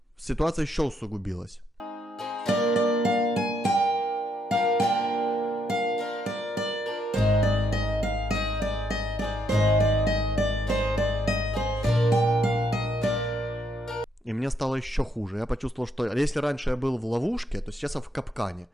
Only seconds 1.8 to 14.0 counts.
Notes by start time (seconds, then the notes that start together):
Already playing: G#3 C4 D#4 G#4
2.19 G#3 C4 D#4 G#4
2.46 A#2 D3 F3 A#3 D4 A#4 D5
2.76 D5
3.05 F5
3.36 G#5
3.64 F3 A#3 D4 A#4 G5
4.51 F3 A#3 D4 A#4 F5
4.80 A#2 D3 F3 A#3 G5
4.84 D4 A#4
5.70 F5
5.98 F3 A#3 D4 A#4
6.26 D5
6.57 D5
6.86 F3 A#3 D4 A#4
7.14 G#1 G#2 D#3 G#3 C4 C5
7.18 D#4 G#4
7.43 D5
7.72 D#5
8.03 F5
8.31 G#3 C4 D#5
8.35 D#4 G#4
8.62 D5
8.90 D#5
9.19 D#4 G#4 D5
9.24 G#3 C4
9.49 G#1 G#2 D#3 G#3 C4 C5
9.53 D#4 G#4
9.80 D5
10.07 D#5
10.38 D5
10.67 G#3 C4 D#4 G#4 C5
10.98 D5
11.27 D#5
11.53 G#3 C4 D#4 G#4 C5
11.83 A#1 A#2 F3 A#3 D4 D5
11.88 A#4
12.12 G5
12.43 F5
12.72 D#5
13.01 F3 A#3 D4 A#4 D5
13.88 A#3 D4 A#4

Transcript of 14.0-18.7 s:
И мне стало еще хуже. Я почувствовал, что если раньше я был в ловушке, то сейчас я в капкане.